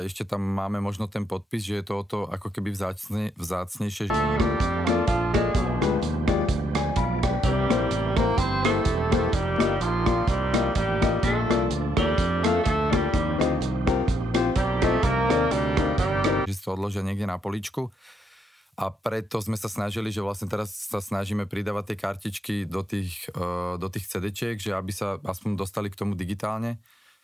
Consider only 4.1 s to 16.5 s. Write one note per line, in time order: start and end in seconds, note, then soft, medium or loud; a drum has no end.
4.10 4.54 D2 medium
4.10 4.37 A#2 medium
4.10 5.51 F3 medium
4.10 4.38 A3 loud
4.10 5.51 A3 medium
4.10 4.40 D4 medium
4.10 5.51 D4 medium
4.10 4.58 F4 medium
4.10 4.41 A4 loud
4.10 5.51 A4 medium
4.14 closed hi-hat medium
4.37 4.86 G3 medium
4.37 4.52 A#3 medium
4.37 4.53 F4 medium
4.37 4.88 G4 medium
4.37 kick medium
4.37 cross-stick loud
4.41 5.31 D4 medium
4.41 4.53 A4 medium
4.41 4.53 D5 medium
4.41 closed hi-hat medium
4.60 5.01 F2 medium
4.60 kick loud
4.60 closed hi-hat medium
4.84 5.06 F3 medium
4.84 5.00 A#3 medium
4.84 5.06 F4 medium
4.84 cross-stick loud
4.84 closed hi-hat medium
4.88 5.00 F4 medium
4.88 5.01 A4 medium
4.88 5.01 D5 medium
5.07 5.48 A#1 medium
5.07 5.32 F3 medium
5.07 5.32 F4 medium
5.07 kick medium
5.07 closed hi-hat medium
5.33 5.78 G#3 medium
5.33 5.47 A#3 medium
5.33 6.25 D4 medium
5.33 6.25 F4 medium
5.33 5.47 F4 medium
5.33 5.82 G#4 medium
5.33 5.47 A4 medium
5.33 5.48 D5 medium
5.33 kick medium
5.33 cross-stick loud
5.33 closed hi-hat medium
5.54 5.78 B1 medium
5.54 6.25 B2 medium
5.54 7.40 F3 medium
5.54 7.40 G#3 soft
5.54 7.40 B3 medium
5.54 6.93 G4 medium
5.54 kick loud
5.54 closed hi-hat medium
5.81 5.99 D2 medium
5.81 5.94 G#3 medium
5.81 5.94 F4 medium
5.81 5.94 G4 medium
5.81 5.95 B4 medium
5.81 cross-stick medium
5.81 closed hi-hat medium
6.02 6.42 D#2 medium
6.02 closed hi-hat medium
6.27 6.41 G#3 medium
6.27 6.41 F4 medium
6.27 6.41 G4 medium
6.27 6.41 D5 medium
6.27 kick medium
6.27 cross-stick loud
6.27 closed hi-hat medium
6.49 6.89 D2 medium
6.49 kick medium
6.49 closed hi-hat medium
6.75 6.96 D5 medium
6.75 6.96 G#5 medium
6.75 cross-stick loud
6.75 closed hi-hat medium
6.96 7.37 B1 medium
6.96 7.22 F4 medium
6.96 7.22 D5 medium
6.96 7.23 F5 medium
6.96 7.22 B5 medium
6.96 kick medium
6.96 closed hi-hat medium
7.22 7.68 D4 soft
7.22 7.68 B4 medium
7.22 7.69 D5 medium
7.22 7.68 G5 medium
7.22 kick medium
7.22 cross-stick loud
7.22 closed hi-hat medium
7.43 7.66 C2 medium
7.43 8.14 C3 medium
7.43 9.29 E3 medium
7.43 8.19 G3 medium
7.43 9.30 G3 medium
7.43 8.35 A#3 medium
7.43 9.30 C4 medium
7.43 8.35 E4 medium
7.43 9.30 G4 medium
7.43 8.14 G4 medium
7.43 kick loud
7.43 closed hi-hat medium
7.69 7.88 A#1 medium
7.69 7.82 A#3 medium
7.69 7.83 E4 medium
7.69 7.83 G4 medium
7.69 7.83 C5 medium
7.69 cross-stick medium
7.69 closed hi-hat medium
7.91 8.31 A1 medium
7.91 closed hi-hat medium
8.17 8.30 A#3 medium
8.17 8.39 A#3 medium
8.17 8.30 E4 soft
8.17 8.31 G4 medium
8.17 8.39 A#4 medium
8.17 8.31 C5 medium
8.17 kick medium
8.17 cross-stick loud
8.17 closed hi-hat medium
8.38 8.78 G1 medium
8.38 8.64 C4 loud
8.38 8.64 E4 medium
8.38 9.29 G4 medium
8.38 8.66 C5 medium
8.38 kick loud
8.38 closed hi-hat medium
8.64 9.35 A3 medium
8.64 8.77 A#3 medium
8.64 8.78 E4 medium
8.64 9.29 E4 medium
8.64 8.78 G4 medium
8.64 9.34 A4 medium
8.64 8.78 C5 medium
8.64 cross-stick loud
8.64 closed hi-hat medium
8.85 9.26 E1 medium
8.85 kick medium
8.85 closed hi-hat medium
9.11 9.24 A#3 medium
9.11 9.25 E4 medium
9.11 9.25 G4 medium
9.11 9.25 C5 medium
9.11 kick medium
9.11 cross-stick loud
9.11 closed hi-hat medium
9.31 9.56 F1 loud
9.31 11.18 F3 medium
9.31 9.83 G3 medium
9.31 11.18 A#3 soft
9.31 9.81 A#3 medium
9.31 11.18 D#4 medium
9.31 10.24 D#4 medium
9.31 11.18 G4 medium
9.31 9.81 G4 medium
9.31 kick loud
9.31 closed hi-hat medium
9.58 9.77 G1 medium
9.58 9.71 A#3 medium
9.58 9.72 F4 medium
9.58 9.72 G4 medium
9.58 9.72 D#5 medium
9.58 cross-stick medium
9.58 closed hi-hat medium
9.81 10.21 A#1 medium
9.81 10.30 F3 medium
9.81 10.28 A#3 medium
9.81 10.72 C4 medium
9.81 10.29 F4 medium
9.81 closed hi-hat medium
10.06 10.19 A#3 medium
10.06 10.19 F4 medium
10.06 10.20 G4 medium
10.06 10.20 D5 medium
10.06 kick medium
10.06 cross-stick loud
10.06 closed hi-hat medium
10.27 10.68 C2 medium
10.27 10.75 G3 medium
10.27 10.76 A#3 medium
10.27 10.76 D#4 medium
10.27 10.73 G4 medium
10.27 kick loud
10.27 closed hi-hat medium
10.53 10.66 A#3 medium
10.53 10.66 F4 medium
10.53 10.67 G4 medium
10.53 10.67 D#5 medium
10.53 cross-stick loud
10.53 closed hi-hat medium
10.75 11.16 A1 medium
10.75 11.25 G3 medium
10.75 11.21 A#3 medium
10.75 11.21 D#4 medium
10.75 11.21 G4 medium
10.75 kick medium
10.75 closed hi-hat medium
11.01 11.14 A#3 medium
11.01 11.14 F4 medium
11.01 11.15 G4 medium
11.01 11.15 D#5 medium
11.01 kick medium
11.01 cross-stick medium
11.01 closed hi-hat medium
11.23 11.46 A#1 medium
11.23 11.94 A#2 medium
11.23 13.09 F3 medium
11.23 13.09 A3 soft
11.23 11.68 A3 medium
11.23 13.09 D4 medium
11.23 11.97 D4 medium
11.23 12.15 F4 medium
11.23 13.09 A4 medium
11.23 11.68 A4 medium
11.23 kick medium
11.23 closed hi-hat medium
11.49 11.67 C2 medium
11.49 11.62 A#3 medium
11.49 11.62 F4 medium
11.49 11.62 A4 medium
11.49 11.63 D5 medium
11.49 cross-stick medium
11.49 closed hi-hat medium
11.70 11.93 D2 medium
11.70 closed hi-hat medium
11.96 12.15 D#2 medium
11.96 12.44 G3 medium
11.96 12.09 A#3 medium
11.96 12.89 D4 medium
11.96 12.09 F4 soft
11.96 12.42 G4 medium
11.96 12.10 A4 medium
11.96 12.10 D5 medium
11.96 kick medium
11.96 cross-stick loud
11.96 closed hi-hat medium
12.18 12.58 F2 medium
12.18 kick medium
12.18 closed hi-hat medium
12.43 12.63 A3 medium
12.43 12.57 A#3 medium
12.43 12.57 F4 medium
12.43 12.57 A4 medium
12.43 12.66 A4 medium
12.43 12.58 F5 medium
12.43 cross-stick loud
12.43 closed hi-hat medium
12.63 13.06 D2 medium
12.63 12.92 A3 medium
12.63 12.91 A4 medium
12.63 kick medium
12.63 closed hi-hat medium
12.91 13.39 G3 medium
12.91 13.04 A#3 medium
12.91 13.84 A#3 medium
12.91 13.84 C4 medium
12.91 13.05 F4 medium
12.91 13.41 G4 medium
12.91 13.05 A4 medium
12.91 13.05 D5 medium
12.91 kick medium
12.91 cross-stick loud
12.91 closed hi-hat medium
13.13 13.36 D#2 loud
13.13 13.83 D#3 medium
13.13 14.99 F3 medium
13.13 14.99 C4 medium
13.13 14.99 D#4 medium
13.13 15.00 G4 medium
13.13 kick loud
13.13 closed hi-hat medium
13.38 13.57 D2 medium
13.38 13.51 C4 medium
13.38 13.52 F4 medium
13.38 13.52 G4 medium
13.38 13.52 D#5 medium
13.38 cross-stick medium
13.38 closed hi-hat medium
13.61 14.01 C2 medium
13.61 closed hi-hat medium
13.86 13.99 C4 medium
13.86 13.99 F4 medium
13.86 13.99 G4 medium
13.86 14.00 A#4 medium
13.86 kick medium
13.86 cross-stick loud
13.86 closed hi-hat medium
14.08 14.48 A#1 medium
14.08 kick loud
14.08 closed hi-hat medium
14.34 14.47 C4 medium
14.34 14.47 F4 medium
14.34 14.47 G4 medium
14.34 14.47 C5 medium
14.34 cross-stick loud
14.34 closed hi-hat medium
14.56 14.96 B1 medium
14.56 14.84 G3 medium
14.56 15.00 A#3 medium
14.56 15.00 C4 medium
14.56 15.00 G4 medium
14.56 kick medium
14.56 closed hi-hat medium
14.82 15.05 A3 medium
14.82 14.94 C4 medium
14.82 14.95 F4 medium
14.82 14.95 G4 medium
14.82 14.95 D#5 medium
14.82 kick medium
14.82 cross-stick medium
14.82 closed hi-hat medium
15.02 15.26 C2 loud
15.02 16.46 C3 medium
15.02 15.74 C3 medium
15.02 15.53 A#3 medium
15.02 16.46 C4 medium
15.02 15.95 D4 medium
15.02 15.50 D#4 medium
15.02 15.09 A4 soft
15.02 15.51 A#4 loud
15.02 16.46 D5 medium
15.02 kick medium
15.02 closed hi-hat medium
15.08 16.46 A#4 medium
15.29 15.48 D#2 medium
15.29 15.42 C4 medium
15.29 15.42 D#4 medium
15.29 15.42 A#4 medium
15.29 15.43 D5 medium
15.29 cross-stick medium
15.29 closed hi-hat medium
15.51 15.91 D2 medium
15.51 15.98 G3 loud
15.51 15.98 A#3 medium
15.51 15.98 D#4 medium
15.51 15.98 G4 medium
15.51 closed hi-hat medium
15.77 15.90 C4 medium
15.77 15.90 D#4 medium
15.77 15.90 A#4 medium
15.77 15.91 F5 medium
15.77 kick medium
15.77 cross-stick loud
15.77 closed hi-hat medium
15.98 16.38 G1 medium
15.98 16.46 G3 medium
15.98 16.46 A#3 medium
15.98 16.46 D#4 medium
15.98 16.46 G4 medium
15.98 kick loud
15.98 closed hi-hat medium
16.24 16.37 C4 medium
16.24 16.38 D#4 medium
16.24 16.38 A#4 medium
16.24 16.38 D5 medium
16.24 cross-stick loud
16.24 closed hi-hat medium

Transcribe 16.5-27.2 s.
že si to odložia niekde na poličku a preto sme sa snažili, že vlastne teraz sa snažíme pridávať tie kartičky do tých, uh, do tých CD-čiek, že aby sa aspoň dostali k tomu digitálne,